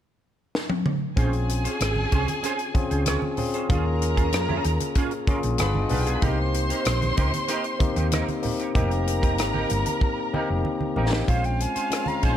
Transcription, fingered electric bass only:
1.17 A#1
1.81 G#1
2.13 C2
2.75 muted fingered electric bass stroke
2.91 C#2
3.70 D#2
4.34 F2
4.65 D#2
5.44 A#1
5.60 G1
5.91 B1
6.22 C2
6.86 A#1
7.18 C#2
7.80 muted fingered electric bass stroke
7.97 D#2
8.75 F1
9.40 G#1
9.71 G1
10.34 muted fingered electric bass stroke
10.50 F1
10.98 A1
11.29 A#1
11.76 muted fingered electric bass stroke
12.24 A#1

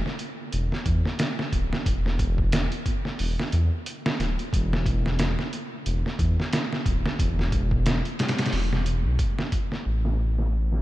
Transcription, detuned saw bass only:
0.54 E1
0.86 E2
1.53 D1
1.86 E1
3.20 E1
3.53 E2
4.20 D1
4.54 E1
5.87 E1
6.20 E2
6.86 D1
7.19 E1
8.53 E1
9.05 B1
9.86 A1

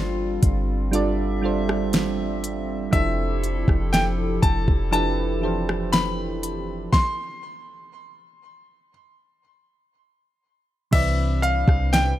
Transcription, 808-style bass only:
Already playing: G1
0.43 G1
2.93 F1
3.68 F1
4.43 F1
4.68 F1
10.93 C2
11.68 C2

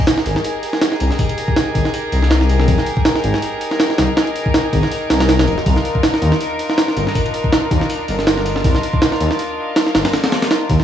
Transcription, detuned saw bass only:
0.26 G#1
1.01 C2
1.75 G#1
2.12 C2
2.68 F1
3.24 G#1
3.99 C2
4.73 G#1
5.10 C2
5.29 C2
5.47 F1
5.66 C2
6.22 D#2
6.97 G1
7.71 D#2
8.09 G1
8.64 C2
9.21 D#2
9.95 G1
10.70 D#2

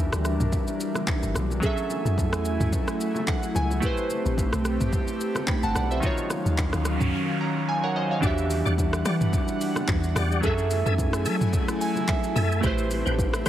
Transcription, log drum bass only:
Already playing: E2
0.13 D2
0.40 B1
1.23 G1
1.35 B1
2.05 F#2
2.33 E2
2.60 D2
3.55 C#2
4.25 A1
4.53 B1
4.80 A1
5.63 G1
5.75 B1
6.46 D#2
6.73 D2
7.01 C#2
8.23 E2
8.66 E2
9.06 E3
9.88 E2
10.16 E2
10.43 F#2
10.86 F#2
11.26 F#3
12.36 F#2
12.63 A1
13.06 A1

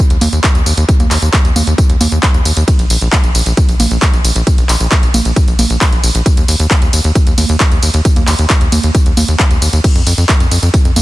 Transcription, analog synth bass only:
0.10 D#2
0.21 D#2
0.32 D#2
0.55 D#2
0.66 D#2
0.77 D#2
1.00 D#2
1.11 D#2
1.22 D#2
1.44 D#2
1.56 D#2
1.67 D#2
1.89 D#2
2.01 D#2
2.12 D#2
2.34 D#2
2.45 D#2
2.57 D#2
2.79 A#1
2.90 A#1
3.02 A#1
3.24 A#1
3.35 A#1
3.46 A#1
3.69 A#1
3.80 A#1
3.91 A#1
4.13 A#1
4.24 A#1
4.35 A#1
4.58 A#1
4.69 A#1
4.80 A#1
5.03 A#1
5.14 A#1
5.25 A#1
5.48 A#1
5.59 A#1
5.70 A#1
5.92 A#1
6.03 A#1
6.15 A#1
6.37 D#2
6.48 D#2
6.59 D#2
6.82 D#2
6.93 D#2
7.04 D#2
7.27 D#2
7.38 D#2
7.49 D#2
7.72 D#2
7.83 D#2
7.94 D#2
8.16 D#2
8.28 D#2
8.39 D#2
8.61 D#2
8.72 D#2
8.84 D#2
9.06 D#2
9.17 D#2
9.28 D#2
9.51 D#2
9.62 D#2
9.73 D#2
9.95 F2
10.07 F2
10.18 F2
10.40 F2
10.51 F2
10.63 F2
10.85 F2
10.96 F2

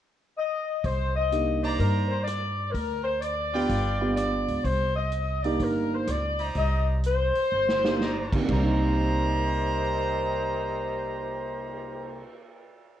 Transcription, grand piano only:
1.32 A#3 D4 D#4 G4
3.54 B3 D4 F4 G4
4.01 B3 D4 F4 G4
5.44 A#3 D4 D#4 G4
7.84 A#3 D4 D#4 G4
8.33 C3 A#3 D4 D#4 G4
8.38 C3
8.44 G3
8.50 A#3
8.57 D5
8.63 D#4

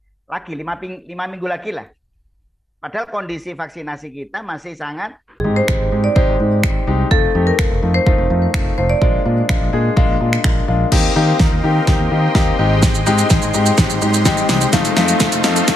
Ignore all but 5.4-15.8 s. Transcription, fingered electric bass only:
5.44 G#2
5.68 G#1
5.80 G#1
5.92 G#2
6.16 G#1
6.28 G#1
6.40 G#2
6.64 G#1
6.87 C2
7.11 F1
7.35 F2
7.59 F1
7.71 F1
7.83 F2
8.07 F1
8.18 F1
8.30 F2
8.54 F1
8.78 F1
9.02 A#1
9.25 A#2
9.49 A#1
9.61 A#1
9.73 A#2
9.97 A#1
10.09 A#1
10.21 A#2
10.44 A#1
10.68 A#1
10.92 D#2
11.16 D#3
11.40 D#2
11.52 D#2
11.64 D#3
11.87 D#2
11.99 D#2
12.11 D#3
12.35 D#2
12.59 G#1
13.06 G#2
13.30 G#1
13.42 G#1
13.54 G#2
13.78 G#1
13.90 G#1
14.02 G#2
14.25 G#1
14.49 C2
14.73 F1
14.97 F2
15.21 F1
15.32 F1
15.44 F2
15.68 F1

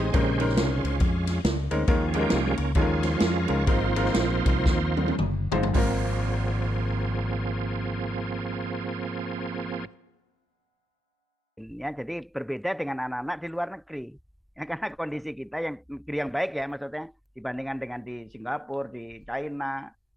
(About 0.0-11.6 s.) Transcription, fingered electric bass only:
Already playing: A1
0.14 A#1
0.57 C2
0.84 C#2
1.01 F2
1.44 C#2
1.72 D2
1.88 D#2
2.32 C2
2.58 C#2
2.76 D#2
3.21 F2
3.49 C#2
3.67 G#1
4.16 A#1
4.46 C2
4.66 D#2
5.19 F#1
5.53 G1
5.75 G#1

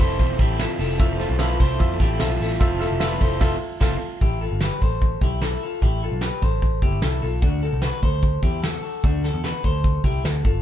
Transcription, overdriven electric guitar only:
0.00 C4 E4 A4
0.19 F3 C4 E4 A4
0.39 C4 E4 A4
0.59 F3 C4 E4 A4
0.80 C4 E4 A4
1.00 F3 C4 E4 A4
1.20 C4 E4 A4
1.40 F3 C4 E4 A4
1.61 C4 E4 A4
1.80 F3 C4 E4 A4
2.01 C4 E4 A4
2.21 F3 C4 E4 A4
2.41 C4 E4 A4
2.61 F3 C4 E4 A4
2.81 C4 E4 A4
3.01 F3 C4 E4 A4
3.20 C4 E4 A4
3.39 F3 C4 E4 A4
3.80 F3 C4 E4 A4

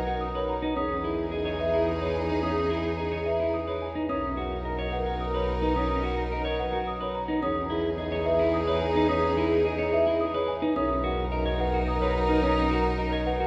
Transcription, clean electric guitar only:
0.07 F#4
0.35 B4
0.62 D#4
0.76 C#4
1.04 E4
1.31 G#4
1.45 C#5
1.74 E4
2.01 B4
2.29 D#4
2.43 C#4
2.70 E4
2.98 G#4
3.12 C#5
3.40 E4
3.67 B4
3.95 D#4
4.09 C#4
4.37 F#4
4.65 A#4
4.79 C#5
5.06 F#4
5.34 B4
5.62 D#4
5.76 C#4
6.03 F#4
6.32 A#4
6.45 C#5
6.72 F#4
7.01 B4
7.28 D#4
7.42 C#4
7.70 E4
7.98 G#4
8.12 C#5
8.39 E4
8.67 B4
8.96 D#4
9.09 C#4
9.37 E4
9.65 G#4
9.78 C#5
10.07 E4
10.34 B4
10.62 D#4
10.76 C#4
11.04 F#4
11.32 A#4
11.46 C#5
11.74 F#4
12.02 B4
12.29 D#4
12.43 C#4
12.71 F#4
12.99 A#4
13.13 C#5
13.40 F#4

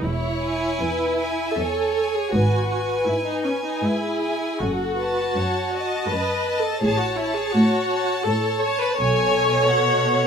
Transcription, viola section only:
0.04 E4
1.57 A4
2.15 G#4
2.32 F#4
3.08 E4
3.25 D#4
3.46 C#4
3.65 D#4
3.82 E4
4.59 F#4
6.08 B4
6.64 A4
6.81 G#4
6.99 F#4
7.17 E4
7.34 G#4
7.52 F#4
8.25 A4
8.61 C#5
8.80 B4
8.96 C#5

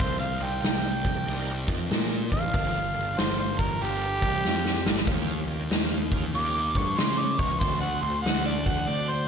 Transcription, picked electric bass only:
0.00 C2
0.40 C2
0.62 C2
1.28 C2
1.68 F2
1.91 A#2
2.32 A1
2.54 G1
2.98 G1
3.19 G1
3.82 G1
4.21 C2
4.46 F2
4.86 G1
5.07 D#2
5.47 D#2
5.70 D#2
6.34 D#2
6.76 G2
6.99 C#3
7.39 C#2
7.62 D2
8.02 D2
8.26 D2
8.88 D2

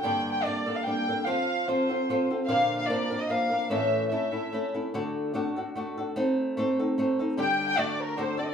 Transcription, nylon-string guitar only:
0.03 G2 D3 G3 A#3 D4 A4
0.45 G3 A#3 D4 A4
0.66 G3 A#3 D4 A4
0.86 G3 A#3 D4 A4
1.08 G3 A#3 D4 A4
1.26 F3 C4 F4 A4
1.68 F3 C4 F4 A4
1.89 C4 F4 A4
2.09 F3 C4 F4 A4
2.31 C4 F4 A4
2.48 A#2 D3 F3 A#3 D4 A#4
2.89 F3 A#3 D4 A#4
3.10 F3 A#3 D4 A#4
3.29 F3 A#3 D4 A#4
3.50 F3 A#3 D4 A#4
3.70 A2 E3 A3 C#4 E4 A4
4.12 A3 C#4 E4 A4
4.32 A3 C#4 E4 A4
4.53 A3 C#4 E4 A4
4.74 A3 C#4 E4 A4
4.94 D3 A3 D4 F#4 A4
5.34 A3 D4 F#4 A4
5.56 D4 F#4 A4
5.75 A3 D4 F#4 A4
5.98 D4 F#4 A4
6.16 A3 C4 D#4 A4
6.57 A3 C4 D#4 A4
6.79 C4 D#4 A4
6.98 A3 C4 D#4 A4
7.19 C4 D#4 A4
7.37 D3 G3 D4 G4 A4
7.77 A3 D4 F#4 A4
8.17 A3 D4 F#4 A4
8.37 D4 F#4 A4

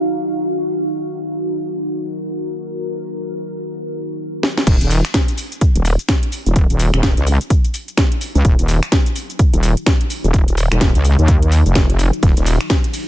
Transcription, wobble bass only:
4.67 D#1
4.81 D#1
5.75 D#1
6.46 D#1
6.70 D#1
6.94 D#1
7.17 C#2
8.35 C#2
8.45 D#1
8.59 D#1
9.54 D#1
10.24 D#1
10.48 D#1
10.72 D#1
10.95 C#2
11.19 D#2
11.66 F1
12.23 D#1
12.37 D#1

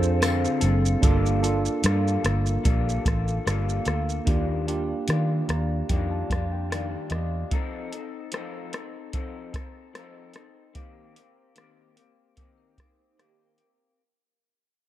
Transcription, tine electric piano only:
Already playing: C4 D4 F4 G#4 A4
1.01 A#3 D4 F4 A4
1.41 A#3 D4 F4 A4
4.25 A#3 D4 F4 G4
4.67 A#3 D4 F4 G4
5.49 A#5
5.89 G5
6.11 A5
6.52 G5
6.70 F5
7.11 D#5

